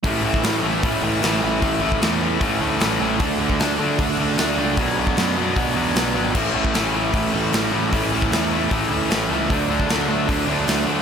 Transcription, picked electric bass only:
\new Staff \with { instrumentName = "Picked electric bass" } { \clef bass \time 4/4 \key a \major \tempo 4 = 152 a,,8 a,,8 a,,8 a,,8 a,,8 a,,8 a,,8 a,,8 | a,,4 e,4 a,,8 d,8 a,,8 a,,8 | d,8 d,8 d,8 d,8 d,8 d,8 d,8 cis,8 | b,,4 fis,4 b,,8 e,8 b,,8 gis,,8 |
a,,8 a,,8 a,,8 a,,8 a,,8 a,,8 a,,8 a,,8 | a,,4 e,4 a,,8 d,8 a,,8 cis,8 | d,8 d,8 d,8 d,8 d,8 d,8 d,8 d,8 | }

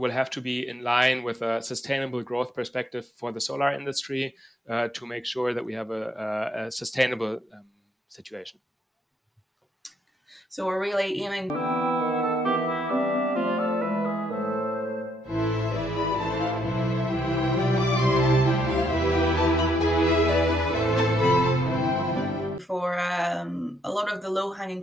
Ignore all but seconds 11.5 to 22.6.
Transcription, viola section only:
\new Staff \with { instrumentName = "Viola section" } { \time 2/4 \key a \minor \tempo 4 = 132 << { r2 | r2 | r2 | r2 |
e'4 e'4 | e'4 e'4 | e'4 f'4 | e'4 e'4 |
\key e \phrygian e'2 | e'4 e'8 d'8 | c'4 c'4 | c'4 b8 r8 | } \\ { r2 | r2 | r2 | r2 |
e4 e4 | e4 e4 | e4 g4 | g4 g4 |
e2 | e4 e4 | e4 f4 | e8 f8 g8 r8 | } >> }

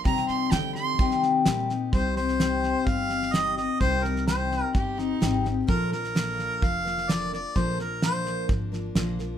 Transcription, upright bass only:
\new Staff \with { instrumentName = "Upright bass" } { \clef bass \time 4/4 \key c \minor \tempo 4 = 128 c8 r8 d4 ees4 bes,4 | c,2 g,,2 | c,2 g,,4 aes,,4 | bes,,2 f,,2 |
bes,,2 aes,,4 bes,,4 | }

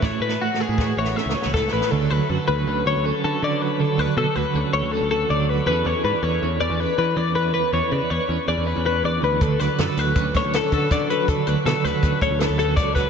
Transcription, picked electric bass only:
\new Staff \with { instrumentName = "Picked electric bass" } { \clef bass \time 5/4 \key d \lydian \tempo 4 = 160 a,,16 r16 a,8 r8. a,8. a,,8 r16 cis,16 r16 cis,8. a,,16 r16 | d,8 d,16 r16 fis,16 r16 d,8 d,8 d,16 d,8 r16 d8 d4~ | d8 d,16 r16 b,16 r16 d,16 r16 d,16 r16 d,16 d,8 d,8. d,4 | e,8 e,16 r16 gis,16 r16 e,8 e,8 e,16 e,8 r16 e8 e4~ |
e8 e,16 r16 cis16 r16 e,16 r16 e,16 r16 e,16 e,8 e,8. e,8 d,8 | d,8 d,16 r16 fis,16 r16 d,8 d,8 d,16 d,8 r16 d8 d4~ | d8 d,16 r16 b,16 r16 d,16 r16 d,16 r16 d,16 d,8 d,8. cis,4 | }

